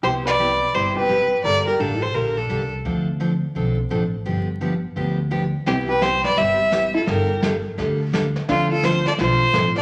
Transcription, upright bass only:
X:1
M:4/4
L:1/8
Q:"Swing" 1/4=170
K:C
V:1 name="Upright bass" clef=bass
C,,4 G,,,4 | G,,,2 A,,,2 _B,,,2 C,,2 | D,,4 B,,,2 A,,,2 | G,,,4 D,,4 |
C,,4 G,,,4 | G,,,4 D,,4 | D,,4 B,,,2 A,,,2 |]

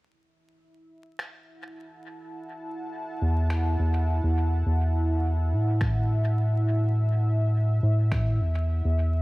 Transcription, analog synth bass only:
X:1
M:4/4
L:1/16
Q:"Swing 16ths" 1/4=104
K:Emix
V:1 name="Analog synth bass" clef=bass
z16 | z6 E,,4 E,,3 E,,3 | E,,6 A,,8- A,,2- | A,,6 A,,4 E,,3 E,,3 |]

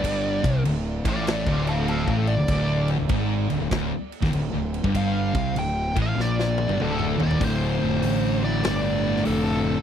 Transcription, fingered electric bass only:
X:1
M:4/4
L:1/16
Q:"Swing" 1/4=98
K:Dm
V:1 name="Fingered electric bass" clef=bass
G,,,2 C,,2 D,,,2 A,,,3 D,,,4 A,,,2 D,,, | D,,,3 D,,, ^G,,,2 D,,, D,,, D,,, z2 _E,,, D,,, D,,,2 =G,,,- | G,,,2 C,,2 D,,,2 A,,,2 B,,,3 G,,, D,,,2 _E,,,2 | D,,,2 F,,,2 A,,,4 G,,,4 F,,,4 |]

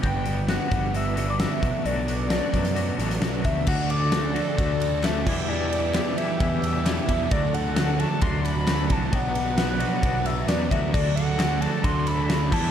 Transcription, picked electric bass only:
X:1
M:4/4
L:1/16
Q:1/4=132
K:Dmix
V:1 name="Picked electric bass" clef=bass
G,,,6 G,,,8 B,,, z | B,,,6 F,,4 A,,,2 B,,,2 D,,2 | D,,8 D,,6 E,,2- | E,,6 z2 E,,2 E,,4 E,,2 |
D,,8 D,,6 C,,2 | B,,,8 B,,,2 B,,,2 E,,2 D,,2 | D,,8 D,,6 E,,2 |]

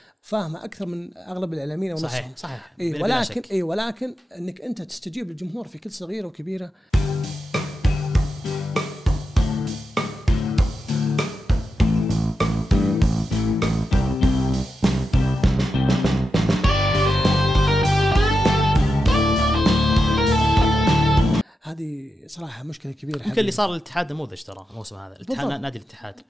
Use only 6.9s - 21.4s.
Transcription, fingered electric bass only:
X:1
M:4/4
L:1/8
Q:1/4=99
K:Gdor
V:1 name="Fingered electric bass" clef=bass
z8 | z8 | A,,, A,,, A,,, G,, A,,, A,,, A,,, C,, | C,,2 C,, C,, C,, C,, C,, A,,, |
G,,, G,,, G,,, G,,, G,,, G,,, G,,, ^C,, | D,,, D,,, D,,, D,,, D,,, D,,, D,,, B,,, |]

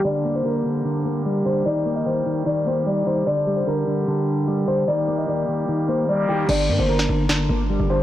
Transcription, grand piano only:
X:1
M:4/4
L:1/16
Q:1/4=149
K:Gm
V:1 name="Grand piano"
d3 c B8- B2 c2 | d3 e c4 d2 c2 d2 c2 | d3 c B8- B2 c2 | d3 e d6 c2 d2 G2 |
d3 c B8- B2 c2 |]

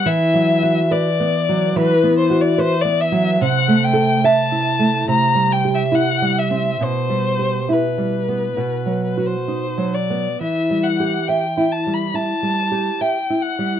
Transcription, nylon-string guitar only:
X:1
M:4/4
L:1/8
Q:1/4=70
K:Em
V:1 name="Nylon-string guitar"
(3E, F, F (3B B, F, (3E, B, F (3B B, F, | (3C, A, A (3e E A, (3C, G, G (3E G, C | (3B,, G, G (3E G, B, (3B,, F, F (3^D F, B, | (3E, G, G (3e E G, (3E G, G (3e E G, |]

